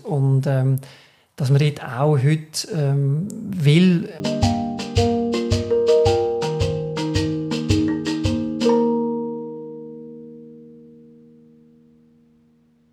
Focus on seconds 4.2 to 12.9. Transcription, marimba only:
X:1
M:12/8
L:1/8
Q:3/8=110
K:Eb
V:1 name="Marimba"
e f2 B f3 z2 e3 | g B2 E B2 B3 A3 | c2 z8 z2 | z12 |]
V:2 name="Marimba"
z B,2 z B,2 z B2 z F2 | z E,2 z E,2 z E2 z B,2 | [B,Bb]12- | [B,Bb]12 |]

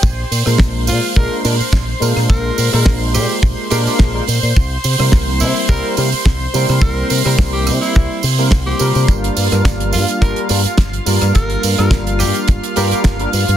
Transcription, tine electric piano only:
X:1
M:4/4
L:1/16
Q:"Swing 16ths" 1/4=106
K:Bbmix
V:1 name="Tine electric piano"
z3 [A,B,DFB]4- [A,B,DFB] [A,B,DFB]2 [A,B,DFB] z3 [A,B,DFB]2- | [A,B,DFB]3 [A,B,DFB]6- [A,B,DFB] [A,B,DFB]3 [A,B,DFB] z2 | z3 [G,B,C=EB]4- [G,B,CEB] [G,B,CEB]2 [G,B,CEB] z3 [G,B,CEB]2- | [G,B,C=EB]3 [G,B,CEB]6- [G,B,CEB] z [G,B,CEB] z [G,B,CEc] [G,B,DFB]2- |
[G,B,DFB]3 [G,B,DFB]4- [G,B,DFB] [G,B,DFB]2 [G,B,DFB] z3 [G,B,DFB]2- | [G,B,DFB]3 [G,B,DFB]6- [G,B,DFB] [G,B,DFB]3 [G,B,DFB] z2 |]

